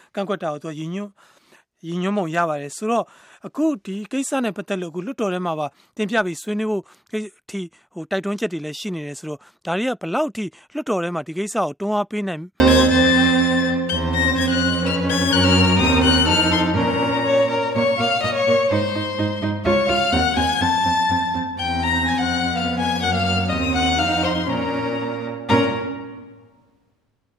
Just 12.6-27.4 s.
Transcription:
Already playing: D#2 C4 C5
12.67 G#6
12.90 F2 C4 C5 A6
13.89 E2 C4 C5 G6
14.14 A#6
14.38 F2 G#6
14.50 F#6
14.84 C#4 B4 F6
15.09 G#6
15.32 F#2 A#4 F#6
15.44 F6
15.79 D#2 C4 D#6
16.04 F#6
16.27 F2 D#4 A4 F6
16.52 C6
16.75 A#2 C#4 A#4 A#5
17.25 C#5
17.50 A#4
17.74 A#2 A#3 C#5 C#6
17.99 A#2 A#3 F5 F6
18.23 A#2 A#3 D#5 D#6
18.34 C#5 C#6
18.47 A#2 A#3
18.70 G#2 D#4 C5 C6
18.95 G#2 D#4
19.18 G#2 D#4
19.42 G#2 D#4
19.65 C#2 F4 C#5 C#6
19.88 C#2 F4 F5 F6
20.12 D#2 C4 F#5 F#6
20.36 D#2 C4 G#5 G#6
20.60 F2 C4 A5 A6
20.85 F2 C4
21.10 F2 C4
21.34 F2 C4
21.59 E2 C4 G5 G6
21.83 A#5 A#6
22.06 F2 G#5 G#6
22.18 F#5 F#6
22.55 B3 F5 F6
22.79 G#5 G#6
23.02 F#2 A#3 F#5 F#6
23.14 F5 F6
23.49 D#2 C4 D#5 D#6
23.74 F#5 F#6
23.99 F2 D#4 F5 F6
24.24 C5 C6
24.48 A#2 C#4 A#4 A#5
25.49 A#2 C#4 A#4 A#5

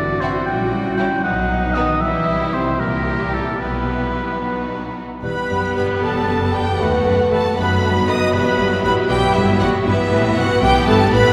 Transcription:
Already playing: A1 D3 C4 E4 F#4 D5
0.21 C3 C4 E4 F#4 C5
0.46 A#1 G3 C#4 E4 G5
0.97 G3 C#4 E4 G5
1.23 B1 F#3 B3 D#4 F#5
1.74 D#3 B3 D#4 F#4 D#5
2.01 C2 E3 G3 E4 G4 E5
2.53 C3 C5
2.79 A#2 G3 E4 G4 A#4
3.33 A2 A4
3.60 B1 B2 G3 B3 E4 G4 B4
4.42 F#3 B3 D#4 F#4
5.23 E1 E2 G3 B3 G4 B4 B5
5.50 F#1 F#2 G3 B4
5.76 G1 G2 G3 B4 B5
6.02 E1 E2 G3 B3 A4 B4 A5
6.28 F#1 F#2 G3 B4
6.53 E1 E2 G3 G4 B4 G5
6.79 D#2 A3 B3 F#4 B4 F#5
7.05 F#1 F#2 A3 B4
7.31 E1 E2 A3 A4 B4 A5
7.56 F#1 F#2 F#3 A3 B3 D#4 F#4 B4 B5
7.82 G1 G2 A3 B4
8.08 F#1 F#2 A3 B4 D#5 D#6
8.33 E1 E2 G3 E4 G4 B4 B5
8.59 G1 G2 G3 B4
8.84 A1 A2 G3 B4 B5
9.09 B1 B2 G3 B3 G4 B4 G5
9.34 G1 G2 G3 E4 B4 E5
9.60 A1 A2 G3 F#4 B4 F#5
9.85 G1 G2 E3 B3 E4 B4 E5
10.11 A1 A2 E3 B4
10.36 C2 C3 E3 F#4 B4 F#5
10.62 B1 B2 E3 B3 G4 B4 G5
10.87 G1 G2 E3 A4 B4 A5
11.12 A1 A2 E3 B4 B5

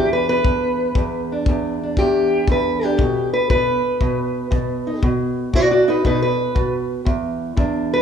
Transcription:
Already playing: E2 G4
0.13 B4
0.29 B3 B4
0.45 E2, kick
0.95 E2, kick
1.32 D4
1.46 E2, kick
1.83 D4
1.97 E2 G4, kick
2.48 E2, kick
2.52 B4
2.84 D4 G4
2.99 B2, kick
3.33 B4
3.50 B2 B4, kick
4.01 B2, kick
4.51 B2, kick
4.87 D#4
5.03 B2, kick
5.53 B2 F#4 D5, kick
5.71 F#4 D5
5.88 D#4 B4
6.05 B2 D#4 B4, kick
6.22 B4
6.55 B2, kick
7.05 E2, kick
7.56 E2 D4, kick
7.94 B4

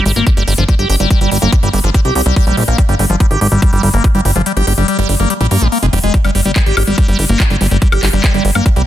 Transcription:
0.06 G#1 G3, open hi-hat
0.16 G#1 A#3, closed hi-hat
0.27 G3, kick, closed hi-hat
0.37 G1 G3, closed hi-hat
0.48 G1 G3, open hi-hat
0.58 G1 F3, closed hi-hat
0.69 G3, kick, closed hi-hat
0.79 G1 G4, closed hi-hat
0.90 G1 G4, open hi-hat
1.00 G1 G3, closed hi-hat
1.10 G3, kick, closed hi-hat
1.21 G1 G3, closed hi-hat
1.31 G1 G3, open hi-hat
1.42 G1 A#3, closed hi-hat
1.52 G3, kick, closed hi-hat
1.63 G1 G3, closed hi-hat
1.73 G1 G3, open hi-hat
1.84 G1 F3, closed hi-hat
1.94 G3, kick, closed hi-hat
2.05 C2 G4, closed hi-hat
2.15 C2 G4, open hi-hat
2.26 C2 G3, closed hi-hat
2.36 G3, kick, open hi-hat
2.47 A#1 G3, closed hi-hat
2.57 A#1 G3, open hi-hat
2.68 A#1 A#3, closed hi-hat
2.78 G3, kick, closed hi-hat
2.89 G1 G3, closed hi-hat
2.99 G1 G3, open hi-hat
3.10 G1 F3, closed hi-hat
3.20 G3, kick, closed hi-hat
3.31 G#1 G4, closed hi-hat
3.41 G#1 G4, open hi-hat
3.52 G#1 G3, closed hi-hat
3.62 G3, kick, closed hi-hat
3.73 G1 G3, closed hi-hat
3.83 G1 G3, open hi-hat
3.94 G1 A#3, closed hi-hat
4.04 G3, kick, closed hi-hat
4.15 G1 G3, closed hi-hat
4.25 G1 G3, open hi-hat
4.36 G1 F3, closed hi-hat
4.46 G3, closed hi-hat
4.57 G1 G4, closed hi-hat
4.67 G1 G4, open hi-hat
4.78 G1 G3, closed hi-hat
4.88 G3, closed hi-hat
4.99 G1 G3, closed hi-hat
5.09 G1 G3, open hi-hat
5.20 G1 A#3, closed hi-hat
5.30 G3, closed hi-hat
5.41 A#1 G3, closed hi-hat
5.51 G2 A#3, open hi-hat
5.62 A#1 G3, closed hi-hat
5.72 A#3, open hi-hat
5.83 F1 G#3, closed hi-hat
5.93 F1 G3, open hi-hat
6.03 F1 G#3, closed hi-hat
6.14 kick, closed hi-hat
6.24 G1 G3, closed hi-hat, high woodblock
6.35 G1 G3, open hi-hat
6.45 G1 G3, closed hi-hat
6.56 G3, kick, clap, closed hi-hat
6.66 G#1 G4, closed hi-hat
6.77 G#1 G4, open hi-hat, high woodblock
6.87 G#1 G3, closed hi-hat
6.98 G3, kick, closed hi-hat
7.08 G1 G3, closed hi-hat
7.19 G1 G3, open hi-hat
7.29 G1 A#3, closed hi-hat
7.40 G3, kick, clap, closed hi-hat, high woodblock
7.50 G1 G3, closed hi-hat
7.61 G1 G3, open hi-hat
7.71 G1 G3, closed hi-hat
7.82 G3, kick, closed hi-hat
7.92 G1 G4, closed hi-hat, high woodblock
8.03 G1 G4, clap, open hi-hat
8.13 G1 G3, closed hi-hat
8.24 G3, kick, clap, closed hi-hat
8.34 G1 G3, closed hi-hat
8.45 G1 G3, open hi-hat
8.55 G1 A#3, closed hi-hat, high woodblock
8.66 G3, kick, closed hi-hat
8.76 C2 G3, closed hi-hat

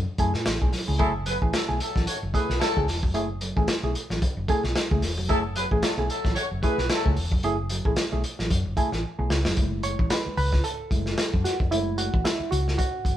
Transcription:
0.18 F#2 A3 E4 G#4, kick, closed hi-hat
0.34 A2, snare
0.46 A1, snare, closed hi-hat
0.61 B1 A3 E4 G#4, kick
0.73 F#3, snare, open hi-hat
0.87 C#2 A3 E4 G#4
0.99 F#1 F#3 A3 E4 G#4 A4, kick, closed hi-hat
1.26 F#3 B3 G#4 B4, closed hi-hat
1.41 A1 A3 E4 G#4, kick
1.53 F#3 E4 A4, snare, closed hi-hat
1.68 B1 A3 E4 G#4
1.80 F#3 E4 A4, closed hi-hat
1.96 A1 F#3, kick, snare
2.07 A3 F#4 C#5, closed hi-hat
2.23 F#1
2.34 A3 B3 E4 G#4 B4, kick, closed hi-hat
2.49 B1, snare
2.60 F#3 E4 A4, snare, closed hi-hat
2.76 C#2 A3 E4 G#4, kick
2.88 E1, snare, open hi-hat
3.03 F1 F#3, kick
3.14 F#1 A3 E4 G#4, closed hi-hat
3.41 F#3, closed hi-hat
3.56 A1 A3 E4 G#4, kick
3.68 snare, closed hi-hat
3.83 B1 A3 E4 G#4
3.95 closed hi-hat
4.10 A1 F#3, snare
4.22 kick, closed hi-hat
4.37 F#1
4.48 A3 E4 G#4, kick, closed hi-hat
4.63 B1, snare
4.75 snare, closed hi-hat
4.91 C#2 A3 E4 G#4, kick
5.02 E1, snare, open hi-hat
5.17 F1 F#3
5.29 F#1 F#3 A3 E4 G#4 A4, kick, closed hi-hat
5.55 F#3 B3 G#4 B4, closed hi-hat
5.71 A1 A3 E4 G#4, kick
5.82 F#3 E4 A4, snare, closed hi-hat
5.97 B1 A3 E4 G#4
6.09 F#3 E4 A4, closed hi-hat
6.25 A1 F#3, kick, snare
6.36 A3 F#4 C#5, closed hi-hat
6.51 F#1
6.63 A3 B3 E4 G#4 B4, kick, closed hi-hat
6.78 B1, snare
6.89 F#3 E4 A4, snare, closed hi-hat
7.05 C#2 A3 E4 G#4, kick
7.16 E1, open hi-hat
7.32 F1 F#3, kick
7.43 F#1 A3 E4 G#4, closed hi-hat
7.70 F#3, closed hi-hat
7.85 A1 A3 E4 G#4, kick
7.96 snare, closed hi-hat
8.12 B1 A3 E4 G#4
8.24 closed hi-hat
8.39 A1 F#3, snare
8.51 F#2, kick, closed hi-hat
8.65 F#1
8.77 A3 E4 G#4, kick, closed hi-hat
8.92 A1, snare
9.18 B1 A3 E4 G#4
9.30 C#2, snare
9.45 F1 F#3, snare
9.56 F#1 G#3 A3 E4, kick, closed hi-hat
9.83 C#5, closed hi-hat
9.99 A1, kick
10.10 B4, snare, closed hi-hat
10.26 muted fingered electric bass stroke
10.37 C#2 B4, open hi-hat
10.52 kick, snare
10.64 A4, closed hi-hat
10.91 F#1 G#3 A3 E4, kick, closed hi-hat
11.06 snare
11.18 snare, closed hi-hat
11.34 F#2, kick
11.44 F#4, snare, closed hi-hat
11.60 F1, kick
11.71 F#1 G#3 A3 E4, closed hi-hat
11.98 F#4, closed hi-hat
12.14 A1, kick
12.25 E4, snare, closed hi-hat
12.40 muted fingered electric bass stroke
12.51 C#2 F#4, closed hi-hat
12.68 snare
12.78 F#4, kick, closed hi-hat
13.05 F#1, kick, closed hi-hat

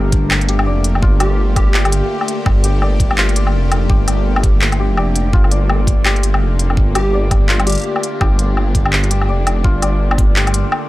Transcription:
Already playing: G1 D3 A3 A#3 F4 G4 A#4 D5
0.12 kick, closed hi-hat
0.31 clap, low woodblock
0.41 closed hi-hat
0.49 G4, closed hi-hat
0.59 low woodblock
0.66 F1 D5
0.84 closed hi-hat
0.95 low woodblock
1.02 G1 F4, kick
1.20 G4 D5, closed hi-hat, low woodblock
1.56 G4, kick, closed hi-hat, low woodblock
1.74 G4, clap
1.85 closed hi-hat, low woodblock
1.92 closed hi-hat
2.21 low woodblock
2.28 closed hi-hat
2.46 G1, kick, low woodblock
2.64 G4, closed hi-hat
2.82 D5, low woodblock
3.00 kick, closed hi-hat
3.11 low woodblock
3.18 F4, clap
3.29 closed hi-hat
3.36 D5, closed hi-hat
3.47 low woodblock
3.54 F1
3.72 closed hi-hat, low woodblock
3.89 G1 G4, kick
4.08 closed hi-hat, low woodblock
4.36 low woodblock
4.43 kick, closed hi-hat
4.61 clap
4.72 closed hi-hat, low woodblock
4.80 G4
4.90 F1
4.97 D5, low woodblock
5.16 closed hi-hat
5.33 G1 D4 F4, kick
5.44 low woodblock
5.51 D5, closed hi-hat
5.70 low woodblock
5.87 kick, closed hi-hat
6.05 G4, clap, low woodblock
6.16 closed hi-hat
6.23 closed hi-hat
6.34 low woodblock
6.41 F1
6.59 closed hi-hat
6.70 low woodblock
6.77 G1, kick
6.95 G4, closed hi-hat, low woodblock
7.13 D5
7.31 kick, closed hi-hat, low woodblock
7.49 F4, clap
7.60 closed hi-hat, low woodblock
7.66 G4 D5, closed hi-hat
7.70 closed hi-hat
7.72 closed hi-hat
7.75 closed hi-hat
7.78 closed hi-hat
7.80 closed hi-hat
7.82 closed hi-hat
7.83 closed hi-hat
7.96 low woodblock
8.03 closed hi-hat
8.21 G1 G4, kick, low woodblock
8.39 closed hi-hat
8.57 low woodblock
8.75 kick, closed hi-hat
8.86 low woodblock
8.93 clap
9.04 closed hi-hat
9.10 G4, closed hi-hat
9.22 low woodblock
9.28 F1 D5
9.47 closed hi-hat, low woodblock
9.64 G1 F4, kick
9.82 D5, closed hi-hat, low woodblock
10.11 low woodblock
10.18 kick, closed hi-hat
10.36 G4, clap
10.47 closed hi-hat, low woodblock
10.54 closed hi-hat
10.72 low woodblock

